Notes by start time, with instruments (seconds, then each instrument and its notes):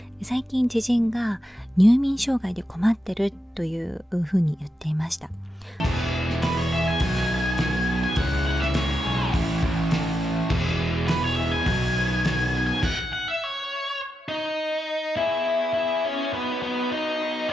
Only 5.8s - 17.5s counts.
5.83 picked electric bass E1, overdriven electric guitar E3 G#3 B3, kick, crash
5.87 overdriven electric guitar E4
6.16 overdriven electric guitar E3
6.30 snare
6.42 overdriven electric guitar B3, lead electric guitar B4, snare, open hi-hat
6.57 lead electric guitar C#5
6.72 overdriven electric guitar G#4, lead electric guitar E5
6.88 lead electric guitar G#5
7.00 picked electric bass B1, overdriven electric guitar B2 D#3 F#3 B3 D#4, kick, open hi-hat
7.16 snare
7.32 overdriven electric guitar B3
7.58 overdriven electric guitar F#4, snare, open hi-hat
7.90 overdriven electric guitar B3
8.04 lead electric guitar G#5
8.16 picked electric bass C#2, overdriven electric guitar C#3 E3 G#3, lead electric guitar F#5, kick, open hi-hat
8.20 overdriven electric guitar C#4 E4
8.46 overdriven electric guitar E3, lead electric guitar F#5
8.60 lead electric guitar E5, snare
8.74 overdriven electric guitar G#3, lead electric guitar C#5, snare, open hi-hat
9.04 picked electric bass B1, overdriven electric guitar G#4
9.31 picked electric bass A1, overdriven electric guitar A2 E3 A3 C#4, kick, open hi-hat
9.36 overdriven electric guitar E4
9.62 picked electric bass A1, overdriven electric guitar A3, kick
9.91 overdriven electric guitar A4, snare, open hi-hat
10.22 overdriven electric guitar A3
10.49 picked electric bass E1, overdriven electric guitar E3 G#3 B3, kick, crash
10.53 overdriven electric guitar E4
10.79 overdriven electric guitar E3
11.08 overdriven electric guitar B3, lead electric guitar B4, snare, open hi-hat
11.23 lead electric guitar C#5
11.36 overdriven electric guitar G#4, lead electric guitar E5
11.52 lead electric guitar G#5
11.63 picked electric bass B1, overdriven electric guitar B2 D#3 F#3 B3, kick, open hi-hat
11.67 overdriven electric guitar F#3 D#4
11.96 overdriven electric guitar B3
12.25 overdriven electric guitar F#4, snare, open hi-hat
12.55 overdriven electric guitar B3
12.67 lead electric guitar G#5
12.83 lead electric guitar F#5, kick, crash
13.13 lead electric guitar F#5
13.28 lead electric guitar E5
13.44 lead electric guitar C#5
14.28 lead electric guitar D#4
15.16 overdriven electric guitar B3 E4 G#4, lead electric guitar E4
15.44 overdriven electric guitar B3 E4 G#4
15.74 overdriven electric guitar B3 E4 G#4, lead electric guitar E4
16.05 overdriven electric guitar B3 E4 G#4, lead electric guitar C#4
16.32 overdriven electric guitar F#3 B3 D#4, lead electric guitar B3
16.61 overdriven electric guitar F#3 B3 D#4, lead electric guitar B3
16.91 overdriven electric guitar F#3 B3 D#4, lead electric guitar D#4
17.22 overdriven electric guitar F#3 B3 D#4
17.49 lead electric guitar C#4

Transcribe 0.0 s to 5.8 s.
最近知人が入眠障害で困ってるというふうに言っていました。